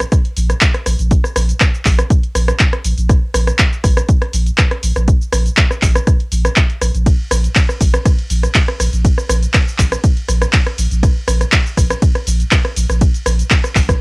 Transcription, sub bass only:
0.37 A#1
0.86 A#1
0.99 A#1
1.36 A#1
1.86 A#1
2.35 A#1
2.85 A#1
2.98 A#1
3.34 A#1
3.84 A#1
4.34 A#1
4.83 A#1
4.96 A#1
5.33 A#1
5.82 A#1
6.32 A#1
6.82 A#1
6.95 A#1
7.31 A#1
7.81 A#1
8.30 A#1
8.80 A#1
8.93 A#1
9.29 A#1
9.79 A#1
10.29 A#1
10.78 A#1
10.91 A#1
11.28 A#1
11.77 A#1
12.27 A#1
12.77 A#1
12.90 A#1
13.26 A#1
13.76 A#1

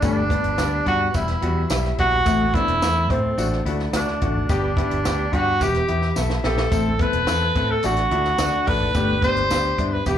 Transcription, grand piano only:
0.02 G3 B3 D4
0.30 G3 B3 D4
0.58 G3 B3 D4
0.87 G3 B3 D4
1.15 G3 B3 E4
1.43 G3 B3 F#4
1.71 G3 B3 E4
1.99 G3 B3 E4
2.26 A3 C4 E4
2.55 A3 C4 D4
2.82 A3 C4 E4
3.10 A3 C4 E4
3.38 A3 D4 F#4
3.66 A3 D4 F#4
3.94 A3 D4 F#4
4.22 A3 D4 F#4
4.49 B3 D4 G4
4.78 B3 D4 G4
5.06 B3 D4 G4
5.33 B3 D4 G4
5.61 B3 E4 G4
5.89 B3 E4 G4
6.16 B3 E4 A4
6.44 B3 E4 G4
6.71 C4 E4 A4
7.00 C4 E4 A4
7.28 C4 E4 A4
7.56 C4 E4 A4
7.84 A3 D4 F#4
8.11 A3 D4 F#4
8.39 A3 D4 F#4
8.67 A3 D4 A4
8.95 B3 D4 G4
9.23 B3 D4 G4
9.51 B3 D4 G4
9.78 B3 D4 E4
10.06 B3 E4 G4

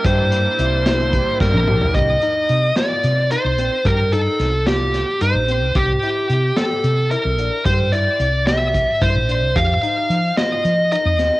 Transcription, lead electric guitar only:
0.06 C5
1.41 A#4
1.95 D#5
2.77 D5
3.32 C5
3.86 A#4
4.13 A4
4.67 G4
5.22 C5
5.76 G4
6.57 A4
7.11 A#4
7.66 C5
7.92 D5
8.47 E5
9.02 C5
9.56 F5
10.38 D#5
10.92 D#5

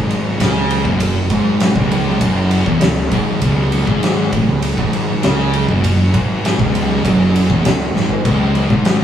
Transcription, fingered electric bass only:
Already playing: G#1
0.38 C#2
0.85 F#1
1.30 G#1
1.76 C#1
2.21 F#1
2.66 E1
2.82 C#1
3.12 G#1
3.42 C#1
3.87 G#1
4.33 A1
4.48 C#1
4.78 G#1
5.22 C#2
5.68 F#1
6.14 G#1
6.59 C#1
7.04 F#1
7.50 E1
7.64 C#1
7.94 G#1
8.25 C#1
8.70 G#1

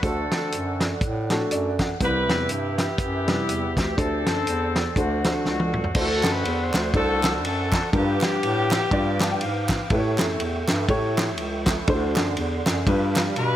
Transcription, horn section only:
0.03 C4 F#4 A4
2.02 E4 G4 B4
2.52 G4
2.79 B3 E4 G4
3.79 G4
3.98 C4 A4
4.76 A4
4.97 A3 C4 F#4
5.47 A3 C4 F#4
5.98 C4 F#4 A4
6.30 B4
6.64 C5
6.96 C4 F#4 A4
7.46 C4 F#4 A4
7.96 B3 D4 G4
13.38 D4 F4 B4

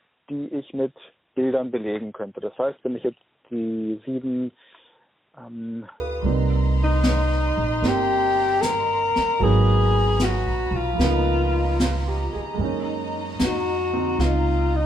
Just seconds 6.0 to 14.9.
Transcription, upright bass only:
Already playing: D2
6.24 C2
7.57 A#1
7.82 G1
9.17 muted upright bass stroke
9.40 G#1
10.46 A#1
10.71 B1
10.98 C#2
12.35 muted upright bass stroke
12.58 F#2
13.40 F2
14.19 C#2

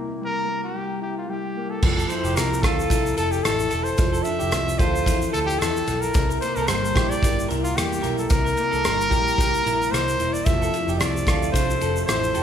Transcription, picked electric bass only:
1.83 F1
2.24 F1
2.37 C2
2.63 D2
2.90 C2
3.18 F1
3.45 A1
3.73 E1
3.99 F1
4.41 F1
4.53 C2
4.80 D2
5.06 E2
5.34 D2
5.61 E2
5.88 B1
6.15 C2
6.57 C2
6.69 G1
6.95 A#1
7.23 G1
7.50 C2
7.77 E2
8.04 B1
8.31 C2
8.74 C2
8.85 G1
9.11 A#1
9.38 C2
9.66 A#1
9.93 C2
10.20 E1
10.46 F1
10.88 F1
11.00 C2
11.27 D2
11.53 C2
11.82 F1
12.08 A1
12.36 E1

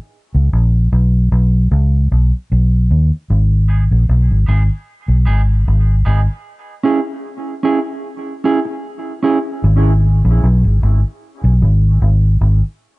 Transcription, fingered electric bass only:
0.35 C#2
0.53 A#1
0.92 B1
1.32 B1
1.71 C#2
2.12 B1
2.52 B1
2.91 D#2
3.30 G#1
3.91 A#1
4.09 B1
4.31 G#1
4.48 G#1
5.08 B1
5.28 G#1
5.68 G#1
6.06 G#1
9.64 G#1
10.25 A#1
10.44 B1
10.64 G#1
10.83 G#1
11.44 B1
11.62 G#1
12.02 G#1
12.41 G#1

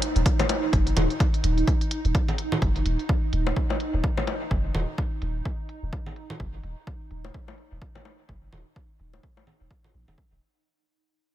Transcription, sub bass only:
0.16 D#1
0.73 F#1
0.97 D#1
1.44 D#1
2.05 D#1
2.62 F#1
2.86 D#1
3.33 D#1
3.94 D#1
4.51 F#1
4.75 D#1
5.22 D#1
5.83 D#1
6.40 F#1
6.63 D#1
7.11 D#1
7.72 D#1
8.29 F#1
8.52 D#1
9.00 D#1
9.61 D#1
9.94 A#1
10.08 D#1
10.32 D#1

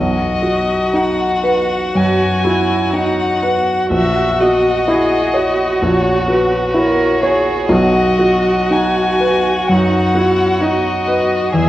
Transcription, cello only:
1.94 F#4
2.44 E4
2.92 D#4
3.43 F#4
4.89 G#4
5.36 F#4
6.78 A#4
7.24 G#4
7.71 F#4
9.71 D#4
10.17 E4
10.62 F#4
11.55 G#4

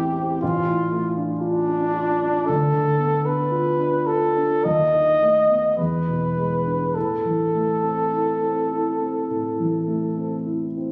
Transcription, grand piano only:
Already playing: A1 E2 A3 C4 E4
0.18 C4
0.43 A1
0.67 A2
0.92 A3
1.17 D4
1.41 F4
1.67 D4
1.94 F4
2.21 D4
2.49 D2
2.74 D3
2.99 B3
3.25 D4
3.51 F4
3.78 D4
4.07 F4
4.36 D4
4.65 D#2
4.94 D#3
5.22 A3
5.50 B3
5.78 E2
6.07 B2
6.37 G#3
6.66 D4
6.95 A2
7.25 E3
7.55 A3
7.83 C4
8.14 E4
8.42 C4
8.73 E4
9.01 C4
9.30 A2
9.60 E3
9.88 A3
10.18 C4
10.46 E4
10.77 C4

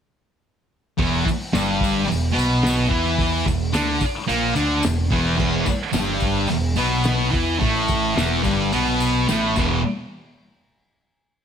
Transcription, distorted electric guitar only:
0.98 E2 E3
1.26 muted distorted electric guitar stroke
1.53 G2 G3
2.06 E2
2.33 B2 B3
2.89 E3 E4
3.46 E2
3.72 D3 D4
4.27 A#2 A#3
4.55 D3 D4
4.83 E2
5.11 E2 E3
5.37 E2 E3
5.67 muted distorted electric guitar stroke
5.93 G2 G3
6.49 E2
6.77 B2 B3
7.31 E3 E4
7.59 A2 A3
8.15 E2 E3
8.43 G2 G3
8.72 B2 B3
9.28 A2 A3
9.57 E2 B2 E3

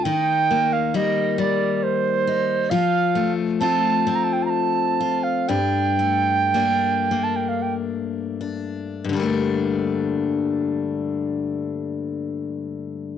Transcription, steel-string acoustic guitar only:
Already playing: A3 D4
0.05 D#3 D#4
0.51 A#3
0.94 G3 A#3 D#4
1.38 G3
2.27 D#4
2.71 F3 F4
3.15 A3
3.61 A3 C4 F4
4.07 C4
5.00 F4
5.49 G2 D4
5.99 A3
6.54 A3 A#3 D4
7.11 A#3
8.41 D4
9.04 G2
9.09 D3 G3
9.17 A3 A#3
9.23 D4

